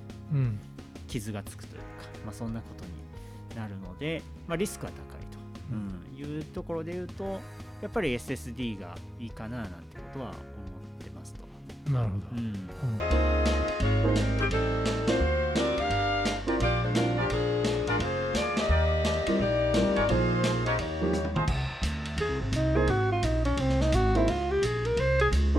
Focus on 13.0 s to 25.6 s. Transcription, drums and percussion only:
13.11 ride
13.45 snare, hi-hat pedal, ride
13.68 ride
13.80 ride
14.15 snare, hi-hat pedal, ride
14.38 ride
14.51 ride
14.85 snare, hi-hat pedal, ride
15.07 snare, ride
15.55 snare, hi-hat pedal, ride
15.78 ride
15.90 ride
16.25 snare, hi-hat pedal, ride
16.48 ride
16.60 ride
16.95 snare, hi-hat pedal, ride
17.30 ride
17.64 snare, hi-hat pedal, ride
17.87 ride
18.00 ride
18.34 snare, hi-hat pedal, ride
18.57 snare, ride
19.04 snare, hi-hat pedal, ride
19.26 ride
19.74 snare, hi-hat pedal, ride
19.96 ride
20.09 ride
20.44 snare, hi-hat pedal, ride
20.66 ride
20.79 ride
21.13 hi-hat pedal, high tom
21.25 high tom
21.36 mid tom
21.47 kick, crash
21.83 hi-hat pedal, ride
22.05 ride
22.18 ride
22.53 hi-hat pedal, ride
22.87 ride
23.23 hi-hat pedal, ride
23.45 ride
23.57 ride
23.69 snare
23.80 snare
23.92 hi-hat pedal, ride
24.15 ride
24.28 ride
24.63 hi-hat pedal, ride
24.85 ride
24.97 ride
25.19 ride
25.32 hi-hat pedal, ride

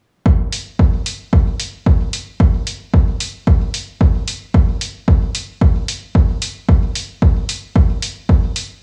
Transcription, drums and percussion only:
0.26 kick
0.52 open hi-hat
0.79 kick
1.06 open hi-hat
1.33 kick
1.60 open hi-hat
1.86 kick
2.13 open hi-hat
2.40 kick
2.67 open hi-hat
2.94 kick
3.20 open hi-hat
3.47 kick
3.74 open hi-hat
4.01 kick
4.28 open hi-hat
4.54 kick
4.81 open hi-hat
5.08 kick
5.35 open hi-hat
5.61 kick
5.88 open hi-hat
6.15 kick
6.42 open hi-hat
6.69 kick
6.95 open hi-hat
7.22 kick
7.49 open hi-hat
7.76 kick
8.02 open hi-hat
8.29 kick
8.56 open hi-hat

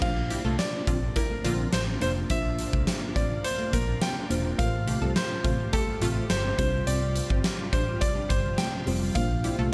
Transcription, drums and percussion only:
0.02 kick, crash
0.30 closed hi-hat
0.59 snare, closed hi-hat
0.87 kick, closed hi-hat
1.16 kick, closed hi-hat
1.45 closed hi-hat
1.73 snare, closed hi-hat
2.01 closed hi-hat
2.30 kick, closed hi-hat
2.59 closed hi-hat
2.73 kick
2.87 snare, closed hi-hat
3.16 kick, closed hi-hat
3.44 closed hi-hat
3.73 kick, closed hi-hat
4.02 snare, closed hi-hat
4.31 closed hi-hat
4.59 kick, closed hi-hat
4.88 closed hi-hat
5.16 snare, closed hi-hat
5.45 kick, closed hi-hat
5.73 kick, closed hi-hat
6.02 closed hi-hat
6.30 snare, closed hi-hat
6.59 kick, closed hi-hat
6.87 closed hi-hat
7.16 closed hi-hat
7.30 kick
7.44 snare, closed hi-hat
7.73 kick, closed hi-hat
8.01 kick, closed hi-hat
8.30 kick, closed hi-hat
8.58 snare, closed hi-hat
8.87 open hi-hat
9.15 kick, closed hi-hat
9.44 closed hi-hat

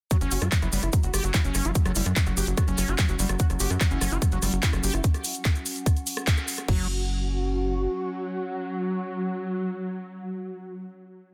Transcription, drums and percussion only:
0.11 kick, cross-stick, closed hi-hat, shaker
0.21 closed hi-hat, shaker
0.31 open hi-hat, shaker
0.42 cross-stick, closed hi-hat, shaker
0.52 kick, clap, closed hi-hat, shaker
0.62 cross-stick, closed hi-hat, shaker
0.72 open hi-hat, shaker
0.82 cross-stick, closed hi-hat, shaker
0.93 kick, closed hi-hat, shaker
1.03 closed hi-hat, shaker
1.14 cross-stick, open hi-hat, shaker
1.24 closed hi-hat, shaker
1.34 kick, cross-stick, clap, closed hi-hat, shaker
1.44 closed hi-hat, shaker
1.54 cross-stick, open hi-hat, shaker
1.65 closed hi-hat, shaker
1.75 kick, closed hi-hat, shaker
1.85 cross-stick, closed hi-hat, shaker
1.95 open hi-hat, shaker
2.06 cross-stick, closed hi-hat, shaker
2.16 kick, clap, closed hi-hat, shaker
2.26 cross-stick, closed hi-hat, shaker
2.37 open hi-hat, shaker
2.47 closed hi-hat, shaker
2.57 kick, cross-stick, closed hi-hat, shaker
2.68 closed hi-hat, shaker
2.78 cross-stick, open hi-hat, shaker
2.88 closed hi-hat, shaker
2.98 kick, cross-stick, clap, closed hi-hat, shaker
3.08 closed hi-hat, shaker
3.19 open hi-hat, shaker
3.29 cross-stick, closed hi-hat, shaker
3.39 kick, closed hi-hat, shaker
3.50 cross-stick, closed hi-hat, shaker
3.60 open hi-hat, shaker
3.70 cross-stick, shaker
3.81 kick, clap, closed hi-hat, shaker
3.91 closed hi-hat, shaker
4.01 cross-stick, open hi-hat, shaker
4.12 closed hi-hat, shaker
4.22 kick, cross-stick, closed hi-hat, shaker
4.32 closed hi-hat, shaker
4.42 cross-stick, open hi-hat, shaker
4.53 closed hi-hat, shaker
4.62 kick, clap, closed hi-hat, shaker
4.73 cross-stick, closed hi-hat, shaker
4.83 open hi-hat, shaker
4.94 cross-stick, closed hi-hat, shaker
5.04 kick, closed hi-hat, shaker
5.14 cross-stick, closed hi-hat, shaker
5.24 open hi-hat, shaker
5.35 closed hi-hat, shaker
5.45 kick, cross-stick, clap, closed hi-hat, shaker
5.55 closed hi-hat, shaker
5.66 open hi-hat, shaker
5.76 closed hi-hat, shaker
5.86 kick, cross-stick, closed hi-hat, shaker
5.97 closed hi-hat, shaker
6.07 open hi-hat, shaker
6.17 cross-stick, closed hi-hat, shaker
6.27 kick, clap, closed hi-hat, shaker
6.37 cross-stick, closed hi-hat, shaker
6.48 open hi-hat, shaker
6.58 cross-stick, closed hi-hat, shaker
6.68 kick, crash

